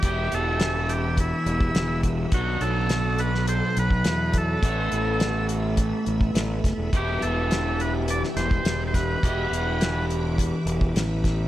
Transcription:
Already playing: transistor combo organ G4, string machine G4 E5 B5
0.02 fingered electric bass E1, overdriven electric guitar E3 B3 E4 G4, string machine E6, kick, closed hi-hat
0.32 fingered electric bass E1, transistor combo organ A4, closed hi-hat
0.60 snare, closed hi-hat
0.89 transistor combo organ G4, closed hi-hat
1.17 transistor combo organ E4, kick, closed hi-hat
1.46 fingered electric bass E1, closed hi-hat
1.61 kick
1.75 fingered electric bass E1, snare, closed hi-hat
2.03 kick, closed hi-hat
2.31 fingered electric bass B1, overdriven electric guitar B2 F#3 B3 D4, transistor combo organ F#4, string machine A4 F#5 B5 D6, kick, closed hi-hat
2.35 overdriven electric guitar F#4
2.61 fingered electric bass B1, transistor combo organ A4, closed hi-hat
2.89 snare, closed hi-hat
3.18 transistor combo organ B4, closed hi-hat
3.35 snare
3.48 transistor combo organ C5, closed hi-hat
3.77 fingered electric bass B1, transistor combo organ B4, closed hi-hat
3.90 kick
4.04 fingered electric bass E2, snare, closed hi-hat
4.33 kick, closed hi-hat
4.38 transistor combo organ A4
4.61 fingered electric bass A1, overdriven electric guitar A3 B3 E4, string machine E5 E6, kick, closed hi-hat
4.66 overdriven electric guitar A4
4.92 fingered electric bass A1, closed hi-hat
5.20 snare, closed hi-hat
5.49 closed hi-hat
5.77 kick, closed hi-hat
6.06 fingered electric bass A1, closed hi-hat
6.21 kick
6.34 fingered electric bass A1, snare, closed hi-hat
6.64 fingered electric bass F#1, kick, snare, closed hi-hat
6.78 fingered electric bass E1
6.92 fingered electric bass E1, overdriven electric guitar E3 B3 E4 G4, string machine G4 D6, kick, closed hi-hat
6.97 transistor combo organ G4
7.22 fingered electric bass E1, transistor combo organ A4, closed hi-hat
7.51 snare, closed hi-hat
7.80 transistor combo organ B4, closed hi-hat
8.08 transistor combo organ D5, closed hi-hat
8.24 snare
8.36 fingered electric bass E1, transistor combo organ C5, snare, closed hi-hat
8.51 kick
8.64 fingered electric bass E1, snare, closed hi-hat
8.87 transistor combo organ C5
8.94 transistor combo organ B4, kick, snare, closed hi-hat
9.23 fingered electric bass E1, overdriven electric guitar E3 B3 E4 G4, kick, closed hi-hat
9.50 fingered electric bass E1, closed hi-hat
9.81 snare, closed hi-hat
10.10 closed hi-hat
10.38 kick, closed hi-hat
10.66 fingered electric bass E1, closed hi-hat
10.81 kick
10.95 fingered electric bass A1, snare, closed hi-hat
11.24 kick, snare, closed hi-hat

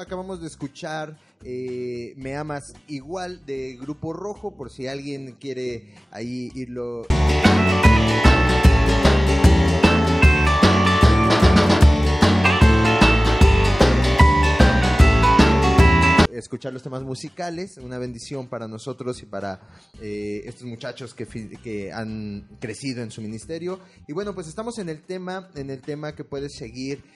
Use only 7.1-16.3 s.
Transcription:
Already playing: fretless electric bass D2, steel-string acoustic guitar D3 A3 D4 F#4 A4
7.27 steel-string acoustic guitar D4 F#4 A4, ride
7.43 fretless electric bass F#2, steel-string acoustic guitar A3 D4 F#4 A4, clean electric guitar F#5, snare, ride
7.57 clean electric guitar E5
7.67 steel-string acoustic guitar D4 F#4 A4, ride
7.72 clean electric guitar D5
7.83 fretless electric bass A2, steel-string acoustic guitar D3 A3 D4 F#4 A4, clean electric guitar B4, kick, ride
7.96 clean electric guitar D5
8.07 steel-string acoustic guitar D4 F#4 A4, ride
8.11 clean electric guitar B4
8.24 fretless electric bass B1, steel-string acoustic guitar A3 D4 F#4 A4, clean electric guitar A4, kick, snare, ride
8.47 steel-string acoustic guitar D4 F#4 A4, snare, ride
8.63 fretless electric bass A1, steel-string acoustic guitar A2 E3 G3 C#4 G4 A4, kick, ride
8.86 steel-string acoustic guitar G3 C#4 G4 A4, ride
9.03 fretless electric bass C#2, steel-string acoustic guitar G3 C#4 G4 A4, snare, ride
9.27 steel-string acoustic guitar G3 C#4 G4 A4, ride
9.44 fretless electric bass E2, steel-string acoustic guitar A2 E3 G3 C#4 G4 A4, kick, ride
9.65 steel-string acoustic guitar G3 C#4 G4 A4, ride
9.83 fretless electric bass E2, steel-string acoustic guitar G3 C#4 G4 A4, clean electric guitar A4, snare, ride
10.05 steel-string acoustic guitar G3 C#4 G4 A4, ride
10.22 fretless electric bass D2, steel-string acoustic guitar D3 A3 D4 F#4 A4, clean electric guitar C5, kick, ride
10.45 steel-string acoustic guitar D4 F#4 A4, clean electric guitar D5, ride
10.62 fretless electric bass F#2, steel-string acoustic guitar A3 D4 F#4 A4, snare, ride
10.85 steel-string acoustic guitar D4 F#4 A4, clean electric guitar D5, ride
11.01 fretless electric bass A2, steel-string acoustic guitar D3 A3 D4 F#4 A4, kick, snare
11.24 steel-string acoustic guitar D4 F#4 A4
11.30 snare
11.40 fretless electric bass F#2, steel-string acoustic guitar A3 D4 F#4 A4, kick, snare
11.56 snare
11.64 steel-string acoustic guitar D4 F#4 A4
11.69 snare
11.81 fretless electric bass D2, steel-string acoustic guitar D3 A3 D4 F#4 A4, kick, ride
12.03 steel-string acoustic guitar D4 F#4 A4, ride
12.21 fretless electric bass F#2, steel-string acoustic guitar A3 D4 F#4 A4, snare, ride
12.44 steel-string acoustic guitar D4 F#4 A4, clean electric guitar A4 D5, ride
12.60 fretless electric bass A2, steel-string acoustic guitar D3 A3 D4 F#4 A4, clean electric guitar A4 C5, kick, ride
12.84 steel-string acoustic guitar D4 F#4 A4, clean electric guitar F4 A4, ride
13.01 fretless electric bass A1, steel-string acoustic guitar A3 D4 F#4 A4, clean electric guitar A4, snare, ride
13.24 steel-string acoustic guitar D4 F#4 A4, snare, ride
13.41 fretless electric bass G1, steel-string acoustic guitar G3 D4 G4 B4, kick, ride
13.64 steel-string acoustic guitar D4 G4 B4, ride
13.79 fretless electric bass B1, steel-string acoustic guitar G3 D4 G4 B4, snare, ride
14.02 steel-string acoustic guitar D4 G4 B4, ride
14.18 fretless electric bass D2, steel-string acoustic guitar G3 D4 G4 B4, clean electric guitar B5, kick, ride
14.43 steel-string acoustic guitar D4 G4 B4, clean electric guitar A5, ride
14.59 fretless electric bass B1, steel-string acoustic guitar G3 D4 G4 B4, clean electric guitar G5, kick, snare, ride
14.82 steel-string acoustic guitar D4 G4 B4, clean electric guitar F#5, snare, ride
14.99 fretless electric bass A1, steel-string acoustic guitar A2 E3 G3 C#4 G4 A4, clean electric guitar E5, kick, ride
15.23 steel-string acoustic guitar G3 C#4 G4 A4, clean electric guitar B4, ride
15.39 fretless electric bass C#2, steel-string acoustic guitar G3 C#4 G4, clean electric guitar A4, snare, ride
15.43 steel-string acoustic guitar A4
15.62 steel-string acoustic guitar G3 C#4 G4 A4, clean electric guitar F#4, ride
15.78 fretless electric bass E2, steel-string acoustic guitar A2 E3 G3 C#4 G4 A4, clean electric guitar E4, kick, ride
16.01 steel-string acoustic guitar G3 C#4 G4 A4, clean electric guitar E4, ride
16.17 fretless electric bass E2, steel-string acoustic guitar G3 C#4 G4 A4, snare, ride

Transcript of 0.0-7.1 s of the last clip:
acabamos de escuchar eh, Me Amas Igual de Grupo Rojo, por si alguien quiere ahí irlo,